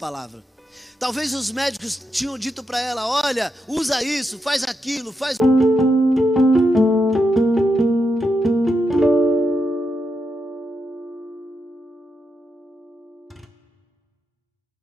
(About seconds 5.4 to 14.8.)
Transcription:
5.41 5.57 C4 medium
5.60 5.76 A4 medium
5.79 6.11 C4 soft
6.17 6.33 A4 soft
6.36 6.52 C4 medium
6.55 6.72 F4 medium
6.75 7.09 A3 medium
7.15 7.32 G4 medium
7.36 7.53 A#3 medium
7.57 7.75 G4 soft
7.79 8.16 A#3 soft
8.22 8.41 G4 soft
8.45 8.64 A#3 soft
8.67 8.87 F4 soft
8.90 13.27 D4 soft
8.90 13.31 F4 soft
8.98 13.35 A4 soft
8.98 13.39 D5 soft

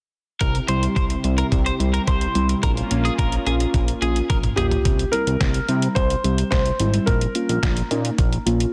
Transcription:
0.41 0.60 C2 loud
0.41 2.61 C3 medium
0.41 2.61 C4 medium
0.41 2.61 E4 medium
0.41 2.61 G4 medium
0.41 0.56 A#4 medium
0.41 kick loud
0.41 closed hi-hat medium
0.55 closed hi-hat medium
0.68 0.88 C2 medium
0.68 0.89 G3 medium
0.68 0.89 C4 medium
0.68 0.89 E4 medium
0.68 0.84 C5 medium
0.68 closed hi-hat medium
0.83 closed hi-hat soft
0.96 1.16 C2 loud
0.96 1.04 C5 medium
0.96 kick loud
0.96 closed hi-hat medium
1.10 closed hi-hat medium
1.24 1.44 C2 medium
1.24 1.45 G3 medium
1.24 1.45 C4 medium
1.24 1.45 E4 medium
1.24 closed hi-hat medium
1.38 1.46 A#4 medium
1.38 closed hi-hat medium
1.52 1.71 C2 loud
1.52 kick loud
1.52 closed hi-hat medium
1.66 1.74 C5 medium
1.66 closed hi-hat soft
1.80 1.99 C2 medium
1.80 2.00 G3 medium
1.80 2.00 C4 medium
1.80 2.00 E4 medium
1.80 closed hi-hat medium
1.94 2.01 A#4 medium
1.94 closed hi-hat soft
2.07 2.27 C2 loud
2.07 2.47 C5 medium
2.07 kick loud
2.07 closed hi-hat medium
2.21 closed hi-hat soft
2.35 2.55 C2 medium
2.35 2.56 G3 medium
2.35 2.56 C4 medium
2.35 2.56 E4 medium
2.35 closed hi-hat medium
2.49 closed hi-hat medium
2.63 2.83 A#1 loud
2.63 4.83 A#3 medium
2.63 4.83 C#4 medium
2.63 4.83 F4 medium
2.63 2.71 A#4 medium
2.63 kick loud
2.63 closed hi-hat medium
2.77 closed hi-hat medium
2.91 3.10 A#1 medium
2.91 3.11 A#3 medium
2.91 3.11 C#4 medium
2.91 3.11 F4 medium
2.91 closed hi-hat medium
3.05 3.13 G#4 medium
3.05 closed hi-hat soft
3.18 3.38 A#1 loud
3.18 3.34 A#4 medium
3.18 kick loud
3.18 closed hi-hat medium
3.32 closed hi-hat medium
3.46 3.66 A#1 medium
3.46 3.67 A#3 medium
3.46 3.67 C#4 medium
3.46 3.67 F4 medium
3.46 3.54 G#4 medium
3.46 closed hi-hat medium
3.60 closed hi-hat medium
3.74 3.94 A#1 loud
3.74 kick loud
3.74 closed hi-hat medium
3.88 closed hi-hat medium
4.02 4.21 A#1 loud
4.02 4.22 A#3 medium
4.02 4.22 C#4 medium
4.02 4.22 F4 medium
4.02 4.18 G#4 medium
4.02 closed hi-hat medium
4.16 closed hi-hat soft
4.30 4.49 A#1 loud
4.30 4.38 A#4 medium
4.30 kick loud
4.30 closed hi-hat medium
4.30 high tom soft
4.43 closed hi-hat soft
4.43 mid tom medium
4.56 4.77 A#1 medium
4.56 4.78 A#3 medium
4.56 4.78 C#4 medium
4.56 4.78 F4 medium
4.56 5.14 G4 medium
4.56 4.65 G#4 medium
4.56 closed hi-hat medium
4.56 mid tom medium
4.71 closed hi-hat medium
4.71 floor tom medium
4.85 5.05 C2 loud
4.85 kick loud
4.85 closed hi-hat medium
4.99 closed hi-hat medium
5.12 5.34 G3 medium
5.12 5.34 C4 medium
5.12 5.34 E4 medium
5.12 5.98 A#4 medium
5.12 closed hi-hat medium
5.27 5.37 C2 medium
5.27 closed hi-hat soft
5.41 5.60 C2 loud
5.41 kick loud
5.41 snare loud
5.41 closed hi-hat medium
5.54 closed hi-hat medium
5.69 5.88 C3 medium
5.69 5.89 G3 medium
5.69 5.89 C4 medium
5.69 5.89 E4 medium
5.69 closed hi-hat medium
5.82 closed hi-hat medium
5.95 6.16 C2 loud
5.95 6.49 C5 loud
5.95 kick loud
5.95 closed hi-hat medium
6.10 closed hi-hat soft
6.24 6.44 C2 medium
6.24 6.45 G3 medium
6.24 6.45 C4 medium
6.24 6.45 G4 medium
6.24 closed hi-hat medium
6.38 closed hi-hat soft
6.51 6.71 C2 loud
6.51 7.09 C5 loud
6.51 kick loud
6.51 snare loud
6.51 closed hi-hat medium
6.66 closed hi-hat soft
6.80 6.99 G#1 medium
6.80 6.90 G3 medium
6.80 6.90 C4 medium
6.80 6.90 E4 medium
6.80 closed hi-hat medium
6.94 7.08 G3 medium
6.94 7.08 C4 medium
6.94 7.08 E4 medium
6.94 closed hi-hat medium
7.06 7.27 A#1 loud
7.06 8.14 A#4 medium
7.06 kick loud
7.06 closed hi-hat medium
7.21 closed hi-hat medium
7.35 7.56 A#3 medium
7.35 7.56 C#4 medium
7.35 7.56 F4 medium
7.35 closed hi-hat medium
7.49 7.59 A#1 loud
7.49 closed hi-hat soft
7.63 7.82 A#1 loud
7.63 kick loud
7.63 snare loud
7.63 closed hi-hat medium
7.77 closed hi-hat medium
7.91 8.10 A#2 loud
7.91 8.11 A#3 medium
7.91 8.11 C#4 medium
7.91 8.11 D#4 medium
7.91 closed hi-hat medium
8.05 closed hi-hat medium
8.18 8.38 A#1 loud
8.18 kick loud
8.18 closed hi-hat medium
8.33 closed hi-hat soft
8.46 8.66 A#1 loud
8.46 8.67 A#3 medium
8.46 8.67 C#4 medium
8.46 8.67 F4 medium
8.46 closed hi-hat medium
8.60 closed hi-hat medium

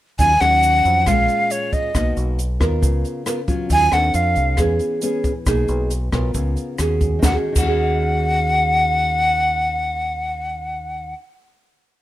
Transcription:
0.19 0.39 D#2 medium
0.19 1.05 D#3 soft
0.19 0.32 F#3 medium
0.19 0.32 C#4 medium
0.19 0.32 F4 medium
0.19 0.42 G#5 loud
0.19 kick medium
0.19 closed hi-hat soft
0.19 shaker medium
0.41 0.82 D#2 medium
0.41 1.03 F#3 medium
0.41 1.03 C#4 medium
0.41 1.09 F#5 loud
0.41 cross-stick medium
0.41 closed hi-hat soft
0.41 shaker soft
0.63 closed hi-hat soft
0.63 shaker medium
0.85 1.05 F2 medium
0.85 closed hi-hat soft
0.85 shaker soft
1.06 1.27 A#1 medium
1.06 1.92 A#2 soft
1.06 1.91 G#3 medium
1.06 1.91 C#4 soft
1.06 1.91 F4 medium
1.06 1.53 F5 medium
1.06 kick medium
1.06 cross-stick medium
1.06 closed hi-hat soft
1.06 shaker medium
1.28 closed hi-hat soft
1.28 shaker soft
1.50 1.75 C#5 medium
1.50 closed hi-hat soft
1.50 shaker medium
1.73 2.17 D#5 medium
1.73 kick medium
1.73 closed hi-hat soft
1.73 shaker soft
1.94 2.15 B1 medium
1.94 2.80 B2 soft
1.94 2.39 A#3 medium
1.94 2.38 D#4 soft
1.94 2.39 F#4 medium
1.94 kick medium
1.94 cross-stick medium
1.94 closed hi-hat soft
1.94 shaker medium
2.17 2.58 B1 medium
2.17 closed hi-hat soft
2.17 shaker soft
2.39 closed hi-hat soft
2.39 shaker medium
2.60 2.81 D#2 medium
2.60 3.23 B3 medium
2.60 3.23 F4 medium
2.60 3.23 A#4 medium
2.60 kick medium
2.60 cross-stick medium
2.60 closed hi-hat soft
2.60 shaker soft
2.81 3.03 C#2 medium
2.81 3.68 C#3 soft
2.81 kick medium
2.81 closed hi-hat soft
2.81 shaker medium
3.05 closed hi-hat soft
3.05 shaker soft
3.26 3.39 B3 medium
3.26 3.39 F4 medium
3.26 3.39 A#4 medium
3.26 cross-stick medium
3.26 closed hi-hat soft
3.26 shaker medium
3.48 3.89 F#3 medium
3.48 3.89 C#4 medium
3.48 3.89 F4 medium
3.48 kick medium
3.48 closed hi-hat soft
3.48 shaker soft
3.70 3.91 D#2 medium
3.70 4.12 D#3 medium
3.70 3.95 G#5 loud
3.70 kick medium
3.70 closed hi-hat soft
3.70 shaker medium
3.92 4.13 D#2 medium
3.92 4.55 C4 medium
3.92 4.55 D4 medium
3.92 4.56 A4 medium
3.92 4.17 F#5 medium
3.92 cross-stick medium
3.92 closed hi-hat soft
3.92 shaker soft
4.14 4.35 F2 loud
4.14 4.59 F5 medium
4.14 closed hi-hat soft
4.14 shaker medium
4.36 4.57 C2 medium
4.36 closed hi-hat soft
4.36 shaker soft
4.57 4.79 E2 medium
4.57 5.45 E3 medium
4.57 4.99 B3 soft
4.57 5.00 C#4 medium
4.57 5.00 G#4 medium
4.57 kick medium
4.57 cross-stick soft
4.57 closed hi-hat soft
4.57 shaker medium
4.79 closed hi-hat soft
4.79 shaker soft
5.02 5.31 B3 soft
5.02 5.31 C#4 medium
5.02 5.31 G#4 medium
5.02 closed hi-hat soft
5.02 shaker medium
5.24 kick medium
5.24 closed hi-hat soft
5.24 shaker soft
5.46 5.67 B1 medium
5.46 6.33 B2 soft
5.46 5.90 A#3 soft
5.46 5.91 D#4 medium
5.46 5.91 G#4 medium
5.46 kick medium
5.46 cross-stick medium
5.46 closed hi-hat soft
5.46 shaker medium
5.68 6.10 B1 medium
5.68 closed hi-hat soft
5.68 shaker soft
5.90 closed hi-hat soft
5.90 shaker medium
6.12 6.33 B1 medium
6.12 6.75 B3 medium
6.12 6.75 F4 medium
6.12 6.75 A#4 medium
6.12 kick medium
6.12 cross-stick medium
6.12 closed hi-hat soft
6.12 shaker soft
6.34 6.55 C#2 medium
6.34 6.77 C#3 soft
6.34 kick medium
6.34 closed hi-hat soft
6.34 shaker medium
6.57 closed hi-hat soft
6.57 shaker soft
6.78 7.20 D#2 medium
6.78 7.21 C#4 medium
6.78 7.22 F#4 soft
6.78 7.22 G#4 medium
6.78 cross-stick medium
6.78 closed hi-hat soft
6.78 shaker medium
7.01 kick medium
7.01 closed hi-hat soft
7.01 shaker soft
7.19 7.52 D#3 medium
7.19 kick medium
7.19 snare medium
7.23 7.35 D#2 medium
7.23 7.55 C#4 medium
7.23 7.36 F#5 medium
7.23 shaker medium
7.29 7.62 F#4 medium
7.34 7.66 G#4 medium
7.52 11.13 D#2 medium
7.52 11.13 D#3 medium
7.52 kick medium
7.52 crash medium
7.52 shaker medium
7.58 11.19 C#4 medium
7.58 11.14 F#5 medium
7.63 11.24 F#4 medium
7.67 11.28 G#4 medium

